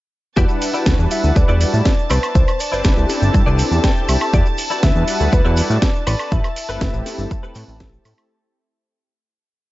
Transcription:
0.36 E2 G3 D4 E4 F#4 G4 B4 D5 F#5 A5, kick, maracas, shaker
0.48 maracas, shaker
0.61 muted clean electric guitar stroke, open hi-hat, maracas, shaker
0.74 G3 D4 E4 F#4 G4 B4 D5, shaker, maracas
0.86 D2, kick, snare, maracas, shaker
0.98 E2 G3 D4 E4 B4 F#5, muted clean electric guitar stroke, shaker
1.11 E5, open hi-hat, maracas, shaker
1.23 D2, maracas, shaker
1.36 D2 D5, muted clean electric guitar stroke, kick, maracas, shaker
1.48 E2 E4 F#4 G4 D5, shaker
1.60 G3 D4 E4 F#4 A4, open hi-hat, maracas, shaker
1.74 A2, maracas, shaker
1.85 kick, snare, shaker, maracas
1.99 shaker
2.10 C2 E4 B4 C5 D5, open hi-hat, high woodblock, maracas, shaker
2.23 high woodblock, maracas, shaker
2.35 C2 C5, kick, maracas, shaker
2.48 high woodblock, maracas, shaker
2.59 D5, muted clean electric guitar stroke, open hi-hat, maracas, shaker
2.72 G1 C4 D4 E4 G4 B4 C5 D5, maracas, shaker
2.84 G1, kick, snare, maracas, shaker
2.96 C2 C4 D4 E4 G4 A4, muted clean electric guitar stroke, shaker
3.09 snare, open hi-hat, maracas, shaker
3.22 G1, maracas, shaker
3.34 G2, muted clean electric guitar stroke, kick, maracas, shaker
3.46 C2 E4 B4 C5 D5, shaker
3.59 open hi-hat, maracas, shaker
3.71 E2, maracas, shaker
3.84 G5, kick, snare, maracas, shaker
3.97 shaker
4.09 C2 E5, open hi-hat, high woodblock, maracas, shaker
4.21 high woodblock, maracas, shaker
4.33 E2 E4 F#4 G4 D5, kick, maracas, shaker
4.46 maracas, shaker
4.57 muted clean electric guitar stroke, open hi-hat, maracas, shaker
4.70 G3 D4 E4 F#4 G4 B4 D5, maracas, shaker
4.83 D2 E5, kick, snare, maracas, shaker
4.95 E2 G3 D4 E4 B4 F#5, muted clean electric guitar stroke, shaker
5.08 open hi-hat, maracas, shaker
5.20 D2, maracas, shaker
5.32 D2 B4, muted clean electric guitar stroke, kick, maracas, shaker
5.45 E2 E4 F#4 G4 D5, shaker
5.51 E5
5.57 G3 D4 E4 F#4 A4 D5, open hi-hat, maracas, shaker
5.70 A2, shaker, maracas
5.82 kick, snare, shaker, maracas
5.95 shaker
6.07 A1 C4 G4 A4 B4 D5, open hi-hat, high woodblock, maracas, shaker
6.19 high woodblock, shaker, maracas
6.32 A1 E5, kick, maracas, shaker
6.44 high woodblock, maracas, shaker
6.56 muted clean electric guitar stroke, open hi-hat, shaker, maracas
6.69 G1 A3 C4 E4 G4 A4 B4, maracas, shaker
6.81 G1, kick, snare, maracas, shaker
6.93 A1 A3 C4 E4 G4 A4, muted clean electric guitar stroke, maracas, shaker
7.06 snare, open hi-hat, maracas, shaker
7.17 G1, maracas, shaker
7.31 muted clean electric guitar stroke, kick, maracas, shaker
7.43 C4 G4 A4 B4, shaker
7.55 A2, open hi-hat, maracas, shaker
7.68 A1, maracas, shaker
7.80 kick, snare, maracas, shaker
7.93 shaker
8.05 A2, open hi-hat, high woodblock, maracas, shaker
8.17 high woodblock, maracas, shaker

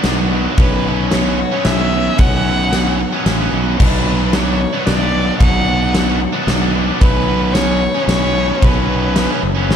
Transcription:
Already playing: B2 F#3 B3 D4 F#4
0.04 B1, snare, ride
0.18 F#3 B3 D4 F#4
0.31 B2 F#3 B3 D4 F#4
0.45 B3 D4 F#4
0.57 B1 B2 F#3 B3 C#4 B4, kick, ride
0.85 B2 F#3 B3 C#4
1.11 B2 F#3 B3 C#4 C#5, snare, ride
1.25 F#3 B3 C#4
1.39 muted overdriven electric guitar stroke, muted distorted electric guitar stroke
1.52 F#3 B3 C#4
1.65 B1 E5, snare, ride
1.79 F#3 B3 C#4
1.92 B2 F#3 B3 C#4
2.06 F#3 B3 C#4
2.18 B1 B2 F#3 B3 C#4 F#5, kick, ride
2.47 B2 F#3 B3 C#4
2.73 B2 F#3 B3 C#4, snare, ride
2.85 F#3 B3 C#4
2.99 muted distorted electric guitar stroke, muted overdriven electric guitar stroke
3.12 F#3 B3 C#4
3.26 A1, snare, ride
3.39 F#3 B3 C#4
3.53 B1 B2 F#3 B3 C#4
3.67 F#3 B3 C#4
3.80 B1 B2 F#3 B3 D4 B4, kick, crash
4.06 B2 F#3 B3 D4
4.33 B2 F#3 B3 D4 C#5, snare, ride
4.46 F#3 B3 D4
4.61 muted overdriven electric guitar stroke, muted distorted electric guitar stroke
4.74 F#3 B3 D4
4.87 B1 D5, snare, ride
5.01 F#3 B3 D4
5.14 B2 F#3 B3 D4
5.26 F#3 B3 D4
5.39 B1 B2 F#3 B3 D4 F#5, kick, ride
5.66 B2 F#3 B3 D4
5.93 B2 F#3 B3 D4, snare, ride
6.06 F#3 B3 D4
6.20 muted distorted electric guitar stroke, muted overdriven electric guitar stroke
6.33 F#3 B3 D4
6.47 B1, snare, ride
6.60 F#3 B3 D4
6.73 B2 F#3 B3 D4
6.87 F#3 B3 D4
7.00 B1 B2 F#3 B3 C#4 B4, kick, ride
7.27 B2 F#3 B3 C#4
7.53 B2 F#3 B3 C#4 C#5, snare, ride
7.68 F#3 B3 C#4
7.81 muted distorted electric guitar stroke, muted overdriven electric guitar stroke
7.95 F#3 B3 C#4
8.08 B1 C#5, snare, ride
8.21 F#3 B3 C#4
8.34 B2 F#3 B3 C#4
8.47 F#3 B3 C#4
8.61 B1 B2 F#3 B3 C#4 B4, kick, ride
8.89 B2 F#3 B3 C#4
9.16 B2 F#3 B3 C#4, snare, ride
9.28 F#3 B3 C#4
9.42 F#1, muted overdriven electric guitar stroke, muted distorted electric guitar stroke
9.57 F#3 B3 C#4
9.69 A1, snare

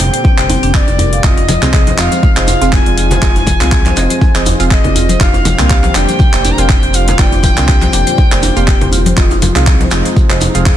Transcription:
Already playing: A#2 D3 G3 C4 G4 G5
0.00 F1, open hi-hat
0.13 C5, closed hi-hat
0.24 kick, djembe tone
0.38 F1 C5, clap, closed hi-hat
0.49 C4, open hi-hat, djembe tone, djembe bass
0.63 F1 D4, open hi-hat
0.74 D5, kick, clap
0.88 F1, closed hi-hat, djembe tone
0.99 A#4, open hi-hat, djembe bass
1.13 F5, closed hi-hat
1.23 F1 C3 F3 G#3 C4 D#4 F4 G#4 D#5, kick, clap, djembe tone, shekere
1.37 D#4, closed hi-hat, djembe tone
1.48 open hi-hat, djembe slap, high conga, low conga, shekere
1.62 C2 C4 F4 G#4 F5, clap, closed hi-hat, low conga, shekere
1.73 G#4, kick, clap, shekere
1.87 C5, closed hi-hat, djembe slap, high conga
1.98 F1 C4 F4 G#4 D#5 F5, clap, open hi-hat, shekere
2.12 C5, closed hi-hat, high conga, shekere
2.23 kick, low conga, shekere
2.37 F1 C4 F4 G#4 C5 D#5, clap, closed hi-hat
2.47 D#4 F5, open hi-hat, djembe tone, shekere
2.61 F1 C4 F4 G#4 F5, closed hi-hat, shekere
2.73 G#4 G#5, kick, clap, djembe bass, shekere
2.86 F1 C4 F4 G#4 D5, closed hi-hat
2.97 F4 G#5, open hi-hat, shekere
3.11 C5, closed hi-hat, djembe slap, low conga, shekere
3.22 F1 C4 F4 G#4 C5 D#5, kick, clap, djembe tone, shekere
3.36 D#4, closed hi-hat, djembe tone
3.47 kick, open hi-hat, djembe slap, high conga, low conga, shekere
3.60 C2 C4 F4 G#4 F5, clap, closed hi-hat, low conga, shekere
3.72 G#4, kick, clap, shekere
3.85 C5, clap, closed hi-hat, djembe slap, high conga
3.96 F1 C4 F4 G#4 D#5, open hi-hat, djembe slap, shekere
4.10 C5, closed hi-hat, high conga, shekere
4.21 kick, djembe tone, shekere
4.35 F1 C4 F4 G#4 C5 D#5, clap, closed hi-hat
4.46 D#4, open hi-hat, djembe tone, djembe bass, shekere
4.60 F1 C4 F4 G#4 F5, open hi-hat, shekere
4.71 G#4 D#5, kick, clap, shekere
4.84 F1 C4 F4 G#4 D5, closed hi-hat, djembe tone, low conga
4.95 F4, open hi-hat, djembe bass, shekere
5.09 C5, closed hi-hat, high conga, shekere
5.21 F1 A#2 D3 G3 A#3 D4 F4 G4 D5 F5, kick, clap, djembe tone, shekere
5.34 D4, closed hi-hat, djembe tone
5.45 open hi-hat, djembe slap, high conga, low conga, shekere
5.59 C2 A#3 C4 D4 G4 F5, clap, closed hi-hat, low conga, shekere
5.70 G4, kick, clap, shekere
5.83 C5, closed hi-hat, djembe slap, high conga
5.95 F1 A#3 D4 G4 D5 G5, clap, open hi-hat, shekere
6.08 C5, closed hi-hat, high conga, shekere
6.19 kick, low conga, shekere
6.33 F1 A#3 D4 G4 C5 D5, clap, closed hi-hat
6.45 D4, open hi-hat, djembe tone, shekere
6.50 A#5
6.58 F1 A#3 C4 D4 G4 F5 G5, closed hi-hat, shekere
6.69 G4, kick, clap, djembe bass, shekere
6.83 F1 A#3 D4 G4 C5, closed hi-hat
6.94 F4 F5, open hi-hat, shekere
7.08 C5, closed hi-hat, djembe slap, low conga, shekere
7.19 F1 A#3 D4 F4 G4 D5 G5, kick, clap, djembe tone, shekere
7.32 D4, closed hi-hat, djembe tone
7.43 G5, kick, open hi-hat, djembe slap, high conga, low conga, shekere
7.57 C2 A#3 C4 D4 G4 F5, clap, closed hi-hat, low conga, shekere
7.68 G4, kick, clap, shekere
7.82 C5, clap, closed hi-hat, djembe slap, high conga
7.93 F1 A#3 D4 G4 D5, open hi-hat, djembe slap, shekere
8.07 C5, closed hi-hat, high conga, shekere
8.18 kick, djembe tone, shekere
8.32 F1 A#3 D4 G4 C5 D5, clap, closed hi-hat
8.43 D4, open hi-hat, djembe tone, djembe bass, shekere
8.56 F1 A#3 C4 D4 G4 F5, open hi-hat, shekere
8.67 G4, kick, clap, shekere
8.81 F1 A#3 D4 G4 C5, closed hi-hat, djembe tone, low conga
8.91 F4, open hi-hat, djembe bass, shekere
9.06 C5, closed hi-hat, high conga, shekere
9.17 F1 C3 F3 G#3 C4 D#4 F4 G#4 D#5, kick, clap, djembe tone, shekere
9.31 D#4, closed hi-hat, djembe tone
9.42 open hi-hat, djembe slap, high conga, low conga, shekere
9.55 C2 C4 F4 G#4 F5, clap, closed hi-hat, low conga, shekere
9.66 G#4, kick, clap, shekere
9.80 C5, closed hi-hat, djembe slap, high conga
9.91 F1 C4 F4 G#4 D#5, clap, open hi-hat, shekere
10.05 C5, closed hi-hat, high conga, shekere
10.16 kick, low conga, shekere
10.30 F1 C4 F4 G#4 C5 D#5, clap, closed hi-hat
10.41 D#4, open hi-hat, djembe tone, shekere
10.55 F1 C4 F4 G#4 F5, closed hi-hat, shekere
10.65 G#4, kick, clap, djembe bass

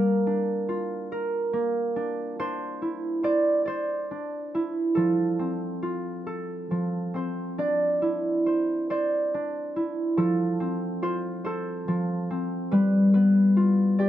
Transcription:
Already playing: A#3 D4 G4 A#4 C5
0.27 D4
0.69 F4
1.12 A#4
1.53 A#3
1.96 D4
2.39 D4 C5
2.82 E4
3.23 C5 D5
3.65 C5 D5
4.11 D4
4.55 E4
4.95 F3 A4
5.39 C4
5.82 F4
6.27 A4
6.71 F3
7.14 C4 C5
7.58 D4 D5
8.02 E4
8.46 C5
8.90 C5 D5
9.34 D4
9.76 E4
10.17 F3 A4
10.60 C4
11.02 F4 C5
11.44 A4 C5
11.88 F3
12.30 C4
12.71 G3 B4
13.14 B3 B4
13.57 F4
13.99 G4 D5

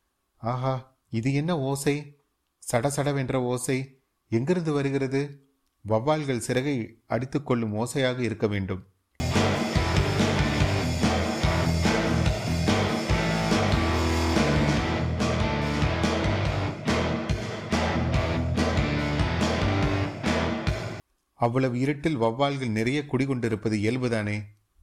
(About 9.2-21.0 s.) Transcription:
Already playing: E1 B2
9.30 G1 G2 D3 G3
9.35 snare, open hi-hat
9.52 muted overdriven electric guitar stroke, muted distorted electric guitar stroke, muted fingered electric bass stroke, open hi-hat
9.72 E1 E2 B2 E3, kick
9.76 B2 E3, open hi-hat
9.94 G1 G2 D3 G3, kick, open hi-hat
10.19 snare, open hi-hat
10.35 D2 D3 A3 D4, kick
10.40 open hi-hat
10.52 snare
10.58 G1 G2 D3 G3, kick, open hi-hat
10.78 E1 E2 B2, open hi-hat
10.99 E1 E2 B2, snare, open hi-hat
11.24 open hi-hat
11.41 E1 E2 B2 E3, kick, open hi-hat
11.62 E1 E2 B2, open hi-hat
11.82 A1 A2 E3 A3, snare, open hi-hat
12.04 E1 E2 B2, snare, open hi-hat
12.25 muted distorted electric guitar stroke, muted overdriven electric guitar stroke, muted fingered electric bass stroke, kick, open hi-hat
12.46 E1 E2 B2, open hi-hat
12.67 G1 G2 D3 G3, snare, open hi-hat
12.88 muted distorted electric guitar stroke, muted fingered electric bass stroke, muted overdriven electric guitar stroke, open hi-hat
13.09 A1 A2 E3 A3, kick, open hi-hat
13.30 open hi-hat
13.50 G1 G2 D3 G3, snare, open hi-hat
13.71 E1 E2 B2 E3, kick, open hi-hat
13.93 open hi-hat
14.14 open hi-hat
14.34 D2 D3 A3 D4, snare, open hi-hat
14.56 kick
14.68 snare
14.76 E1 E2 B2 E3, kick, open hi-hat
14.97 E1 E2 B2
15.17 E1 E2 B2, snare, open hi-hat
15.39 D2 D3 A3 D4, kick
15.62 open hi-hat
15.73 snare
15.80 E1 E2 B2 E3, kick
16.03 snare, open hi-hat
16.22 G1 G2 D3 G3, kick
16.45 kick, open hi-hat
16.66 muted overdriven electric guitar stroke, muted distorted electric guitar stroke, muted fingered electric bass stroke
16.85 E1 E2 B2 E3, snare, open hi-hat
17.29 kick, open hi-hat
17.41 snare
17.71 E1 E2 B2 E3, snare, open hi-hat
17.91 E1 E2 B2
18.13 E1 E2 B2 E3, kick, open hi-hat
18.34 E1 E2 B2
18.55 E1 E2 B2, snare, open hi-hat
18.76 D2 D3 A3 D4, kick
18.99 open hi-hat
19.18 E1 E2 B2 E3, kick
19.40 snare, open hi-hat
19.60 G1 G2 D3 G3, kick
19.83 kick, open hi-hat
20.03 muted distorted electric guitar stroke, muted overdriven electric guitar stroke, muted fingered electric bass stroke
20.24 E1 E2 B2 E3, snare, open hi-hat
20.67 kick, open hi-hat

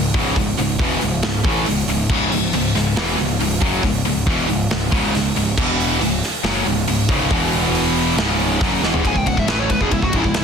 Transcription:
Already playing: C#1 C#2 G#2
0.14 C#1 C#2 G#2 C#3, kick
0.36 C#1 C#2 G#2, kick, open hi-hat
0.57 C#1 C#2 G#2, open hi-hat
0.79 E1 E2 B2 E3, kick, open hi-hat
1.00 C#1 C#2 G#2, open hi-hat
1.23 C#1 C#2 G#2, snare, open hi-hat
1.44 A1 A2 E3 A3, kick, open hi-hat
1.66 C#1 C#2 G#2, open hi-hat
1.88 C#1 C#2 G#2, open hi-hat
2.10 C#1 C#2 G#2 C#3, kick, crash
2.31 C#1 C#2 G#2, open hi-hat
2.53 C#1 C#2 G#2, open hi-hat
2.75 C#1 C#2 G#2, snare, open hi-hat
2.96 E1 E2 B2 E3, snare
3.18 C#1 C#2 G#2, open hi-hat
3.40 C#1 C#2 G#2, open hi-hat
3.62 F#1 F#2 C#3 F#3, kick, open hi-hat
3.82 C#1 C#2 G#2, kick, open hi-hat
4.04 C#1 C#2 G#2, open hi-hat
4.26 E1 E2 B2 E3, kick, open hi-hat
4.48 C#1 C#2 G#2, open hi-hat
4.71 C#1 C#2 G#2, snare, open hi-hat
4.92 C#1 C#2 G#2 C#3, kick, open hi-hat
5.14 C#1 C#2 G#2, snare, open hi-hat
5.36 C#1 C#2 G#2, open hi-hat
5.57 E1 E2 B2 E3, kick, crash
5.80 open hi-hat
6.00 C#1 C#2 G#2, open hi-hat
6.23 snare, open hi-hat
6.44 F#1 F#2 C#3 F#3, snare
6.66 C#1 C#2 G#2, open hi-hat
6.88 C#1 C#2 G#2, open hi-hat
7.09 C#1 C#2 G#2 C#3, kick, open hi-hat
7.30 E1 E2 B2 E3, kick, open hi-hat
7.53 open hi-hat
7.75 open hi-hat
7.96 open hi-hat
8.17 C#1 C#2 G#2 C#3, snare
8.40 open hi-hat
8.61 F#1 F#2 C#3 F#3, kick, snare, open hi-hat
8.83 E1 E2 B2 E3, snare
8.94 floor tom
9.04 C#1 C#2 G#2 G#5, kick, ride
9.15 C#1 C#2 G#2 G5, kick
9.26 C#1 C#2 G#2 F#5, kick, ride
9.37 C#1 C#2 G#2 E5, kick
9.47 A1 A2 E3 A3 B4, snare, ride
9.59 C#5
9.70 C#1 C#2 G#2 B4, kick, ride
9.80 E1 E2 B2 G#4, kick
9.91 C#1 C#2 G#2 E4, kick, ride
10.02 C#1 C#2 G#2 F#4, kick
10.13 C#1 C#2 G#2 E4, kick, ride
10.24 C#1 C#2 G#2, kick
10.34 C#1 C#2 G#2 E4, snare, ride

